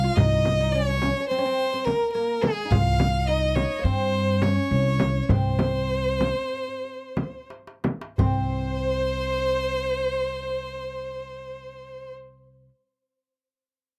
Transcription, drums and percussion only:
0.17 darbuka dum loud
0.17 frame drum medium
0.45 darbuka tek medium
0.45 frame drum medium
1.02 darbuka tek medium
1.02 frame drum medium
1.59 darbuka ka soft
1.87 darbuka tek medium
1.87 frame drum medium
2.16 darbuka ka soft
2.43 darbuka tek medium
2.43 frame drum medium
2.72 darbuka dum medium
2.72 frame drum medium
3.00 darbuka tek medium
3.00 frame drum medium
3.56 darbuka tek medium
3.56 frame drum medium
4.13 darbuka ka soft
4.42 darbuka tek medium
4.42 frame drum medium
4.71 darbuka ka soft
5.00 darbuka tek medium
5.00 frame drum medium
5.29 frame drum medium
5.29 darbuka dum medium
5.59 darbuka tek medium
5.59 frame drum medium
5.90 darbuka ka soft
6.20 darbuka tek medium
6.20 frame drum medium
6.53 darbuka ka soft
6.68 darbuka ka soft
6.84 darbuka ka soft
7.17 darbuka tek medium
7.17 frame drum medium
7.50 darbuka tek medium
7.67 darbuka ka medium
7.84 darbuka tek medium
7.84 frame drum medium
8.01 darbuka ka medium
8.18 darbuka dum medium
8.18 frame drum medium

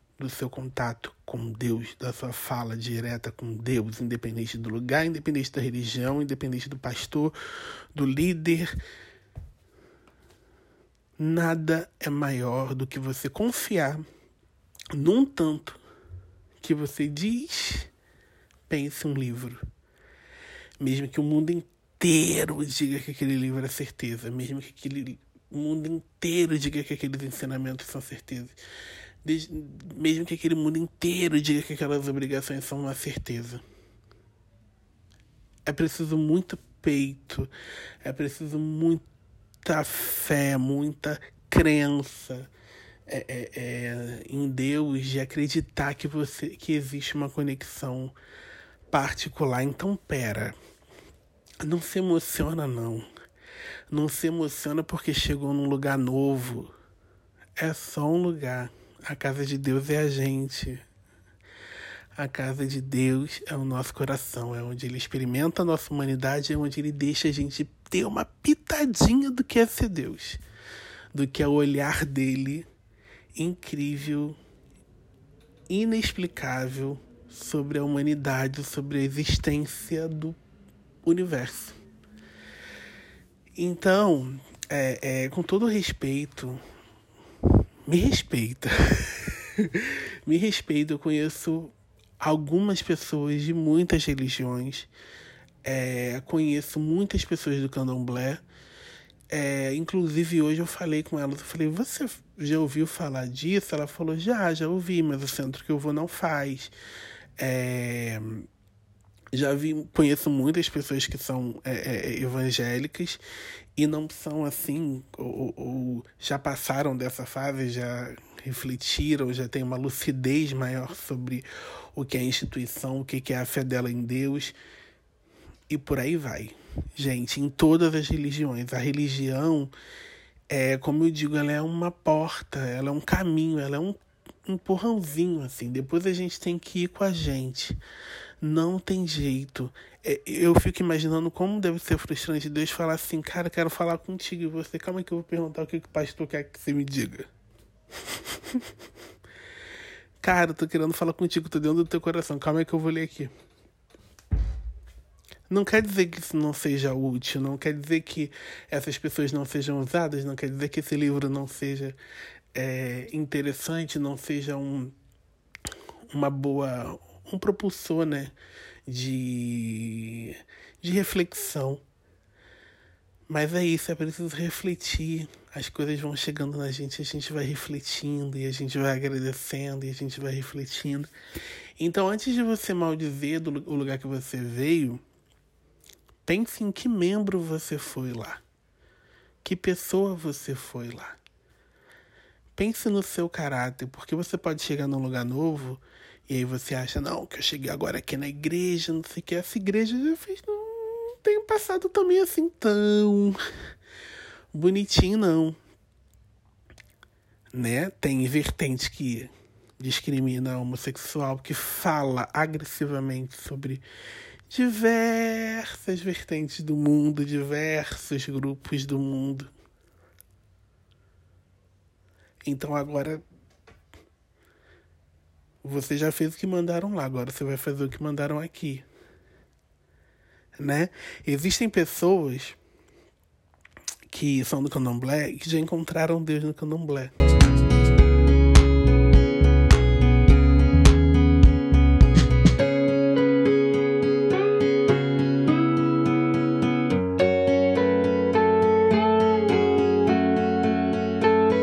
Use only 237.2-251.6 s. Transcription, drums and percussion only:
237.28 shaker medium
237.41 kick loud
237.41 clap loud
237.41 shaker medium
237.57 shaker soft
237.70 tambourine medium
237.85 shaker soft
237.99 kick medium
238.56 kick loud
238.56 clap loud
239.13 kick medium
239.71 kick loud
239.71 clap loud
240.28 kick medium
240.86 kick loud
240.86 clap loud
241.43 kick loud
242.01 kick loud
242.17 snare medium
242.45 snare medium

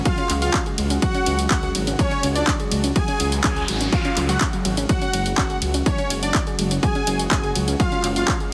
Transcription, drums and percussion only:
0.05 kick loud
0.05 closed hi-hat medium
0.05 ride medium
0.18 closed hi-hat soft
0.30 clap soft
0.30 open hi-hat loud
0.30 ride medium
0.42 closed hi-hat medium
0.54 kick loud
0.54 clap loud
0.54 closed hi-hat medium
0.54 ride medium
0.66 closed hi-hat soft
0.78 open hi-hat medium
0.78 ride medium
0.90 closed hi-hat medium
1.02 kick loud
1.02 closed hi-hat medium
1.02 ride medium
1.15 closed hi-hat soft
1.26 open hi-hat loud
1.26 ride medium
1.39 closed hi-hat medium
1.51 kick loud
1.51 clap loud
1.51 closed hi-hat medium
1.51 ride medium
1.63 closed hi-hat soft
1.75 open hi-hat medium
1.75 ride medium
1.87 closed hi-hat medium
1.99 kick loud
1.99 closed hi-hat medium
1.99 ride medium
2.11 closed hi-hat soft
2.23 open hi-hat loud
2.23 ride medium
2.36 closed hi-hat medium
2.47 kick loud
2.47 clap loud
2.47 closed hi-hat medium
2.47 ride medium
2.60 closed hi-hat soft
2.72 open hi-hat medium
2.72 ride medium
2.84 closed hi-hat medium
2.96 kick loud
2.96 closed hi-hat medium
2.96 ride medium
3.08 closed hi-hat soft
3.20 open hi-hat loud
3.20 ride medium
3.32 closed hi-hat medium
3.44 kick loud
3.44 clap loud
3.44 closed hi-hat medium
3.44 ride medium
3.56 closed hi-hat soft
3.68 open hi-hat medium
3.68 ride medium
3.81 closed hi-hat medium
3.92 kick loud
3.92 closed hi-hat medium
3.92 ride medium
4.05 closed hi-hat soft
4.17 clap soft
4.17 open hi-hat loud
4.17 ride medium
4.29 closed hi-hat medium
4.41 kick loud
4.41 clap loud
4.41 closed hi-hat medium
4.41 ride medium
4.53 closed hi-hat soft
4.65 open hi-hat medium
4.65 ride medium
4.77 closed hi-hat medium
4.89 kick loud
4.89 closed hi-hat medium
4.89 ride medium
5.02 closed hi-hat soft
5.13 open hi-hat loud
5.13 ride medium
5.26 closed hi-hat medium
5.38 kick loud
5.38 clap loud
5.38 closed hi-hat medium
5.38 ride medium
5.50 closed hi-hat soft
5.62 open hi-hat medium
5.62 ride medium
5.74 closed hi-hat medium
5.86 kick loud
5.86 closed hi-hat medium
5.86 ride medium
5.98 closed hi-hat soft
6.10 open hi-hat loud
6.10 ride medium
6.23 closed hi-hat medium
6.34 kick loud
6.34 clap loud
6.34 closed hi-hat medium
6.34 ride medium
6.47 closed hi-hat soft
6.59 open hi-hat loud
6.59 ride medium
6.71 closed hi-hat medium
6.83 kick loud
6.83 closed hi-hat medium
6.83 ride soft
6.95 closed hi-hat soft
7.07 open hi-hat loud
7.07 ride medium
7.19 closed hi-hat medium
7.31 kick loud
7.31 clap loud
7.31 closed hi-hat medium
7.31 ride medium
7.44 closed hi-hat soft
7.55 open hi-hat loud
7.55 ride medium
7.68 closed hi-hat medium
7.80 kick loud
7.80 closed hi-hat medium
7.80 ride medium
7.92 closed hi-hat soft
8.04 clap soft
8.04 open hi-hat loud
8.04 ride medium
8.16 closed hi-hat medium
8.28 kick loud
8.28 clap loud
8.28 closed hi-hat medium
8.28 ride medium
8.40 closed hi-hat soft

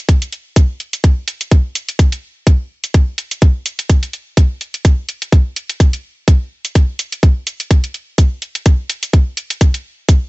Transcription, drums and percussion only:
0.09 kick loud
0.09 closed hi-hat medium
0.22 closed hi-hat medium
0.33 closed hi-hat soft
0.56 kick loud
0.56 closed hi-hat medium
0.80 closed hi-hat soft
0.93 closed hi-hat soft
1.04 kick loud
1.04 closed hi-hat medium
1.28 closed hi-hat medium
1.41 closed hi-hat soft
1.51 kick loud
1.51 closed hi-hat soft
1.75 closed hi-hat medium
1.89 closed hi-hat soft
1.99 kick loud
1.99 closed hi-hat medium
2.12 closed hi-hat soft
2.47 kick loud
2.47 closed hi-hat medium
2.84 closed hi-hat soft
2.94 kick loud
2.94 closed hi-hat medium
3.18 closed hi-hat medium
3.31 closed hi-hat soft
3.42 kick loud
3.42 closed hi-hat soft
3.66 closed hi-hat medium
3.79 closed hi-hat soft
3.90 kick loud
3.90 closed hi-hat medium
4.03 closed hi-hat soft
4.13 closed hi-hat soft
4.37 kick loud
4.37 closed hi-hat medium
4.61 closed hi-hat soft
4.74 closed hi-hat soft
4.85 kick loud
4.85 closed hi-hat medium
5.09 closed hi-hat medium
5.22 closed hi-hat soft
5.32 kick loud
5.32 closed hi-hat soft
5.56 closed hi-hat medium
5.69 closed hi-hat soft
5.80 kick loud
5.80 closed hi-hat medium
5.93 closed hi-hat soft
6.28 kick loud
6.28 closed hi-hat medium
6.65 closed hi-hat soft
6.75 kick loud
6.75 closed hi-hat medium
6.99 closed hi-hat medium
7.12 closed hi-hat soft
7.23 kick loud
7.23 closed hi-hat soft
7.47 closed hi-hat medium
7.60 closed hi-hat soft
7.71 kick loud
7.71 closed hi-hat medium
7.84 closed hi-hat medium
7.94 closed hi-hat soft
8.18 kick medium
8.18 closed hi-hat medium
8.42 closed hi-hat soft
8.55 closed hi-hat soft
8.66 kick loud
8.66 closed hi-hat medium
8.90 closed hi-hat medium
9.03 closed hi-hat medium
9.13 kick medium
9.13 closed hi-hat soft
9.37 closed hi-hat medium
9.50 closed hi-hat soft
9.61 kick loud
9.61 closed hi-hat medium
9.74 closed hi-hat medium
10.09 kick medium
10.09 closed hi-hat medium

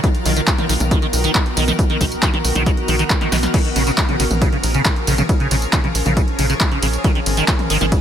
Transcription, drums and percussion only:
0.04 kick loud
0.04 closed hi-hat medium
0.04 tambourine soft
0.15 closed hi-hat soft
0.26 open hi-hat loud
0.26 tambourine medium
0.36 closed hi-hat medium
0.36 tambourine soft
0.47 kick loud
0.47 clap loud
0.47 closed hi-hat medium
0.47 tambourine soft
0.58 closed hi-hat soft
0.58 mid tom medium
0.69 open hi-hat loud
0.69 tambourine medium
0.80 closed hi-hat medium
0.80 mid tom medium
0.80 tambourine soft
0.91 kick loud
0.91 closed hi-hat medium
0.91 tambourine soft
1.02 closed hi-hat soft
1.13 open hi-hat loud
1.13 tambourine medium
1.24 closed hi-hat medium
1.24 tambourine soft
1.35 kick loud
1.35 clap loud
1.35 closed hi-hat medium
1.35 tambourine soft
1.46 closed hi-hat soft
1.57 open hi-hat loud
1.57 tambourine medium
1.68 closed hi-hat medium
1.68 mid tom medium
1.68 tambourine soft
1.79 kick loud
1.79 closed hi-hat medium
1.79 tambourine soft
1.90 closed hi-hat soft
2.01 kick medium
2.01 open hi-hat loud
2.01 tambourine medium
2.12 closed hi-hat medium
2.12 tambourine soft
2.23 kick loud
2.23 clap loud
2.23 closed hi-hat medium
2.23 tambourine soft
2.34 closed hi-hat soft
2.34 mid tom medium
2.45 open hi-hat loud
2.45 tambourine medium
2.55 closed hi-hat medium
2.55 mid tom medium
2.55 tambourine soft
2.66 kick loud
2.66 closed hi-hat medium
2.66 tambourine soft
2.77 closed hi-hat soft
2.88 open hi-hat loud
2.88 tambourine medium
2.99 closed hi-hat medium
2.99 tambourine soft
3.10 kick loud
3.10 clap loud
3.10 closed hi-hat medium
3.10 tambourine soft
3.21 snare medium
3.21 closed hi-hat soft
3.32 snare medium
3.32 open hi-hat loud
3.32 tambourine medium
3.43 snare medium
3.43 closed hi-hat medium
3.43 tambourine soft
3.54 kick loud
3.54 closed hi-hat medium
3.54 crash medium
3.54 ride medium
3.54 tambourine soft
3.65 closed hi-hat soft
3.76 open hi-hat loud
3.76 ride medium
3.76 tambourine medium
3.87 closed hi-hat medium
3.87 tambourine soft
3.98 kick loud
3.98 clap loud
3.98 closed hi-hat medium
3.98 ride medium
3.98 tambourine soft
4.09 closed hi-hat soft
4.09 mid tom medium
4.20 open hi-hat loud
4.20 ride medium
4.20 tambourine medium
4.31 closed hi-hat medium
4.31 mid tom medium
4.31 tambourine soft
4.42 kick loud
4.42 closed hi-hat medium
4.42 ride medium
4.42 tambourine soft
4.53 closed hi-hat soft
4.63 open hi-hat loud
4.63 ride medium
4.63 tambourine medium
4.74 closed hi-hat medium
4.74 tambourine soft
4.85 kick loud
4.85 clap loud
4.85 closed hi-hat medium
4.85 ride medium
4.85 tambourine soft
4.96 closed hi-hat soft
5.07 open hi-hat loud
5.07 ride medium
5.07 tambourine medium
5.18 closed hi-hat medium
5.18 mid tom medium
5.18 tambourine soft
5.29 kick loud
5.29 closed hi-hat medium
5.29 ride medium
5.29 tambourine soft
5.40 closed hi-hat soft
5.51 open hi-hat loud
5.51 ride medium
5.51 tambourine medium
5.62 closed hi-hat medium
5.62 tambourine soft
5.73 kick loud
5.73 clap loud
5.73 closed hi-hat medium
5.73 ride medium
5.73 tambourine soft
5.84 closed hi-hat soft
5.84 mid tom medium
5.95 open hi-hat loud
5.95 ride medium
5.95 tambourine medium
6.06 closed hi-hat medium
6.06 mid tom medium
6.06 tambourine soft
6.17 kick loud
6.17 closed hi-hat medium
6.17 ride medium
6.17 tambourine soft
6.28 closed hi-hat soft
6.39 open hi-hat loud
6.39 ride medium
6.39 tambourine medium
6.50 closed hi-hat medium
6.50 tambourine soft
6.61 kick loud
6.61 clap loud
6.61 closed hi-hat medium
6.61 ride medium
6.61 tambourine soft
6.72 closed hi-hat soft
6.82 open hi-hat loud
6.82 ride medium
6.82 tambourine medium
6.93 closed hi-hat medium
6.93 tambourine soft
7.04 kick loud
7.04 closed hi-hat medium
7.04 ride medium
7.04 tambourine soft
7.15 closed hi-hat soft
7.26 open hi-hat loud
7.26 ride medium
7.26 tambourine medium
7.37 closed hi-hat medium
7.37 tambourine soft
7.48 kick loud
7.48 clap loud
7.48 closed hi-hat medium
7.48 ride medium
7.48 tambourine soft
7.59 closed hi-hat soft
7.59 mid tom medium
7.70 open hi-hat loud
7.70 ride medium
7.70 tambourine medium
7.81 closed hi-hat medium
7.81 mid tom medium
7.81 tambourine soft
7.92 kick loud
7.92 closed hi-hat medium
7.92 ride medium
7.92 tambourine soft

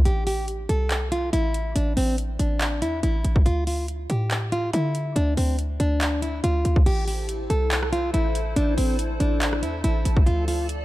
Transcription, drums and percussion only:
0.05 closed hi-hat medium
0.27 open hi-hat medium
0.48 closed hi-hat medium
0.69 closed hi-hat medium
0.91 clap loud
0.91 closed hi-hat medium
1.12 closed hi-hat medium
1.33 closed hi-hat medium
1.54 closed hi-hat medium
1.76 closed hi-hat medium
1.97 open hi-hat medium
2.18 closed hi-hat medium
2.39 closed hi-hat medium
2.61 clap loud
2.61 closed hi-hat medium
2.82 closed hi-hat medium
3.03 closed hi-hat medium
3.25 closed hi-hat medium
3.36 kick loud
3.46 closed hi-hat loud
3.67 open hi-hat medium
3.88 closed hi-hat medium
4.10 closed hi-hat medium
4.31 clap loud
4.31 closed hi-hat medium
4.52 closed hi-hat medium
4.73 closed hi-hat medium
4.95 closed hi-hat medium
5.16 closed hi-hat medium
5.37 open hi-hat medium
5.59 closed hi-hat medium
5.80 closed hi-hat medium
6.01 clap loud
6.01 closed hi-hat medium
6.22 closed hi-hat medium
6.44 closed hi-hat medium
6.65 closed hi-hat medium
6.76 kick medium
6.86 closed hi-hat loud
6.86 crash loud
7.08 open hi-hat medium
7.29 closed hi-hat medium
7.50 closed hi-hat medium
7.71 clap loud
7.71 closed hi-hat medium
7.83 cross-stick loud
7.93 closed hi-hat medium
8.14 closed hi-hat medium
8.35 closed hi-hat medium
8.56 closed hi-hat medium
8.78 open hi-hat medium
8.99 closed hi-hat medium
9.20 closed hi-hat medium
9.41 clap loud
9.41 closed hi-hat medium
9.53 cross-stick medium
9.63 closed hi-hat medium
9.84 closed hi-hat medium
10.05 closed hi-hat medium
10.17 kick loud
10.27 closed hi-hat loud
10.48 open hi-hat medium
10.69 closed hi-hat medium

